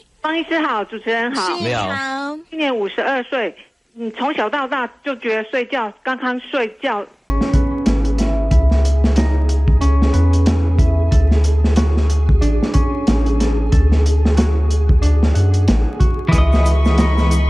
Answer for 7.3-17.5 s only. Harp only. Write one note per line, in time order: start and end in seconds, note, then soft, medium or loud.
7.30 9.80 C#4 loud
7.30 8.24 D#4 medium
7.30 7.77 A4 medium
7.53 10.13 B3 medium
8.18 8.50 E4 medium
8.51 9.22 E4 medium
9.16 10.84 D#4 medium
9.81 12.47 C#4 loud
10.13 13.24 B3 medium
10.78 13.39 E4 medium
11.11 13.30 A4 medium
11.76 14.20 F#4 medium
12.41 12.80 D4 medium
12.74 15.08 C#4 loud
13.39 13.71 A4 medium
13.72 15.91 A4 medium
14.37 15.99 F#4 medium
15.02 17.04 D4 medium
15.34 16.95 F#5 medium
15.99 17.49 F#4 medium
16.33 17.04 E4 medium
16.98 17.49 D#4 medium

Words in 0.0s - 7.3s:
方医师好，主持人好，你好，今年五十二岁，你从小到大就觉得睡觉，刚刚睡觉。